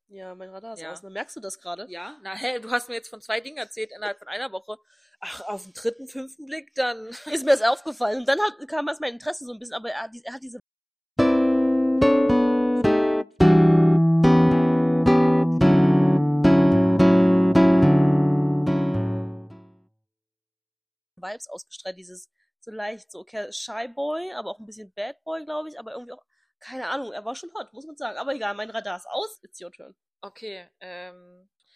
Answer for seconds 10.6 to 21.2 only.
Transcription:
11.19 C4 E4 B4 D5
12.01 D4 A4 C#5
12.29 B3
12.84 A3 D#4 G4
13.40 E3 G3 D4 F#4
14.24 B3 C#4 G4
14.51 E3
15.06 B3 C#4 G4
15.61 D3 F#3 C#4 E4
16.44 F#3 C#4 E4
16.72 A2
16.99 F#3 C#4 E4
17.55 F#3 C#4 E4
17.82 D3
18.67 F#3 C#4 E4
18.94 A2
19.50 F#3 C#4 E4

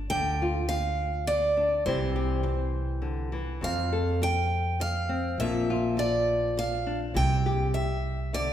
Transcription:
Already playing: F4
0.10 D2 D3 D4 G5
0.42 F4
0.68 F5, muted nylon-string guitar stroke
1.27 D5, muted nylon-string guitar stroke
1.57 D4
1.86 C2 C3 E3 C4 E4 G4 C5
2.16 G4
2.43 muted nylon-string guitar stroke
3.02 D3
3.32 E3
3.61 F2 C4 F5
3.93 A4
4.22 G5, muted nylon-string guitar stroke
4.80 F5, muted nylon-string guitar stroke
5.09 C4
5.38 A#1 A#2 F3 A#3 F4 E5
5.42 D4
5.70 F4
5.97 D5, muted nylon-string guitar stroke
6.57 F5, muted nylon-string guitar stroke
6.86 D4
7.14 C2 C3 E4 G5
7.46 G4
7.74 E5, muted nylon-string guitar stroke
8.33 D3 D5

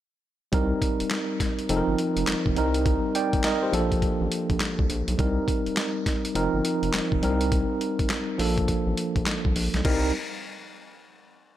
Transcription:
0.52 C2 G3 C4 D#4 A#4, kick, closed hi-hat
0.82 kick, closed hi-hat
1.00 F1, closed hi-hat
1.11 snare, clap, closed hi-hat
1.40 kick, snare, closed hi-hat
1.59 closed hi-hat
1.69 F1 F3 C4 D#4 A4, closed hi-hat
1.77 A#4
1.88 G1
1.98 closed hi-hat
2.16 F1, closed hi-hat
2.27 F1, snare, clap, closed hi-hat
2.46 F1, kick
2.56 C2 G3 C4 D#4 A#4, closed hi-hat
2.74 closed hi-hat
2.86 kick, closed hi-hat
3.15 D5 G5, closed hi-hat
3.33 A#1, kick, closed hi-hat
3.44 A#4 D#5, snare, clap, closed hi-hat
3.63 G4 C5
3.72 A#1 F3 A#3 D4 A4, closed hi-hat
3.92 kick, closed hi-hat
4.02 kick, closed hi-hat
4.20 A1
4.32 closed hi-hat
4.50 A#1, kick, closed hi-hat
4.60 snare, clap, closed hi-hat
4.79 C2, kick
4.90 A#1, closed hi-hat
5.08 B1, closed hi-hat
5.18 C2 G3 C4 D#4 A#4, kick, closed hi-hat
5.48 kick, closed hi-hat
5.66 F1, closed hi-hat
5.77 snare, clap, closed hi-hat
6.06 kick, snare, closed hi-hat
6.25 closed hi-hat
6.35 F1 F3 C4 D#4 A#4, closed hi-hat
6.54 G1
6.65 closed hi-hat
6.83 F1, closed hi-hat
6.93 F1, snare, clap, closed hi-hat
7.12 F1, kick
7.22 C2 G3 C4 D4 A#4, closed hi-hat
7.30 D#4
7.41 closed hi-hat
7.52 kick, closed hi-hat
7.81 closed hi-hat
7.99 A#1, kick, closed hi-hat
8.10 snare, clap, closed hi-hat
8.38 A#1 F3 A#3 D4 A4, open hi-hat
8.58 kick, closed hi-hat
8.68 kick, closed hi-hat
8.87 A1
8.97 closed hi-hat
9.16 A#1, kick, closed hi-hat
9.26 snare, clap, closed hi-hat
9.45 C2, kick
9.56 A#1, open hi-hat
9.74 B1, snare, closed hi-hat
9.85 C2 G3 C4 D#4 A#4, kick, crash

